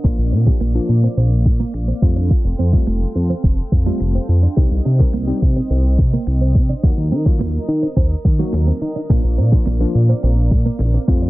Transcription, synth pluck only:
\new Staff \with { instrumentName = "Synth pluck" } { \time 4/4 \key bes \major \tempo 4 = 106 <f bes d' f'>8 r16 <f bes d' g'>8 <f bes d' f'>4. r8. <g a c' f'>8~ | <g a c' f'>8 r16 <g a c' f'>4. r8 <g a c' f'>4 r16 | <g c' ees' g'>8 r16 <g c' ees' bes'>8 <g c' ees' g'>4. r4 r16 | <ges bes ees' ges'>8 r16 <ges bes ees' f'>4. r8 <ges bes ees' ges'>4 r16 |
<f bes d' f'>8 r16 <f bes d' f'>8 <f bes d' f'>4. r8. <g a c' f'>8 | }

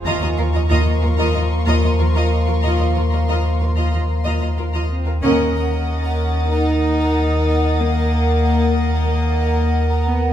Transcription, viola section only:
\new Staff \with { instrumentName = "Viola section" } { \time 4/4 \key ees \mixolydian \tempo 4 = 93 f'16 f'16 f'16 f'16 f'16 r16 f'16 f'16 f'16 r16 f'16 f'16 f'16 f'16 r16 f'16 | f'16 f'16 f'16 f'16 f'16 r16 f'16 f'16 f'16 r16 f'16 f'16 f'16 f'16 r16 f'16 | \key ees \minor bes'1~ | bes'1 | }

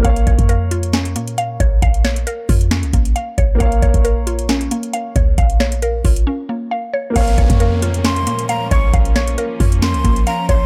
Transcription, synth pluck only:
\new Staff \with { instrumentName = "Synth pluck" } { \time 4/4 \key bes \minor \tempo 4 = 135 f''8 des''8 bes'8 f'8 des'8 bes8 f''8 des''8 | f''8 des''8 bes'8 f'8 des'8 bes8 f''8 des''8 | f''8 des''8 bes'8 f'8 des'8 bes8 f''8 des''8 | f''8 des''8 bes'8 f'8 des'8 bes8 f''8 des''8 |
f''8 des''8 bes'8 f'8 des'8 bes8 f''8 des''8 | f''8 des''8 bes'8 f'8 des'8 bes8 f''8 des''8 | }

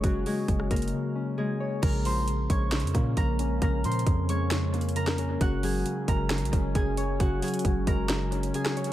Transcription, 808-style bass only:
\new Staff \with { instrumentName = "808-style bass" } { \clef bass \time 4/4 \key bes \minor \tempo 4 = 134 ges,,8 r8 ges,,8 ges,,8 r2 | bes,,4. bes,,8. f,16 bes,8 bes,,4 | bes,,8 bes,8 f,2. | ges,,4 r8 ges,,8. bes,,16 ges,,8 ges,,4 |
ges,,8 r8 ges,,8 ges,,4. r4 | }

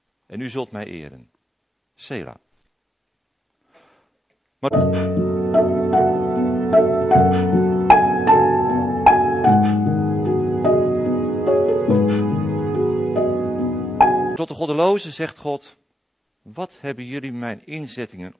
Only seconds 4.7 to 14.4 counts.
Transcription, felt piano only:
\new Staff \with { instrumentName = "Felt piano" } { \time 6/8 \key gis \phrygian \tempo 4. = 50 << { dis''4 e''8 fis''4 e''8 | fis''4 gis''8 a''4 gis''8 | fis''4. dis''4 cis''16 a'16 | b'4. dis''4 gis''8 | } \\ { fis,8 fis8 <fis' a'>8 <fis' a'>8 b8 <fis' a'>8 | fis,8 fis8 <fis' a'>8 <fis' a'>8 b8 <fis' a'>8 | gis,8 dis8 <fis' gis'>8 <fis' gis'>8 b8 <fis' gis'>8 | gis,8 dis8 <fis' gis'>8 <fis' gis'>8 b8 <fis' gis'>8 | } >> }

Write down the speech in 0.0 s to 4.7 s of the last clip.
en u zult mij eren. Sela. Maar